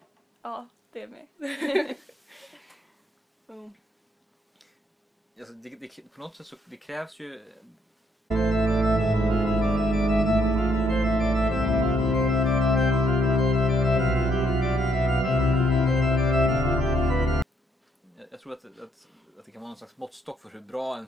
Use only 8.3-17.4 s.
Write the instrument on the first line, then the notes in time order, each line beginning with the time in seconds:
pipe organ
Already playing: A1 A2
8.35 C5
8.51 E5
8.67 D5
8.82 E5
8.98 G#1 G#2 E5
9.14 E4
9.30 F4
9.46 E4
9.61 D5
9.77 E5
9.93 D5
10.09 E5
10.26 A1 A2 E5
10.41 E4
10.58 F4
10.73 E4
10.89 C5
11.04 E5
11.20 D5
11.35 E5
11.51 C2 C3 E5
11.67 E4
11.82 F4
11.98 E4
12.14 C5
12.29 E5
12.45 D5
12.61 E5
12.76 C4 G5
12.92 E4
13.07 F4
13.23 E4
13.38 C5
13.53 E5
13.69 D5
13.84 E5
13.99 B1 B2 F5
14.15 F4
14.31 G4
14.46 F4
14.62 D5
14.77 F5
14.92 E5
15.08 F5
15.24 C2 C3 E5
15.39 E4
15.55 F4
15.70 E4
15.86 C5
16.01 E5
16.17 D5
16.32 E5
16.48 D1 D2 F5
16.64 F4
16.80 G4
16.95 F4
17.10 B4
17.27 F5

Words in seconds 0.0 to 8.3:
Ja, det är med. Mm. Alltså, det, det, på något sätt så det krävs ju...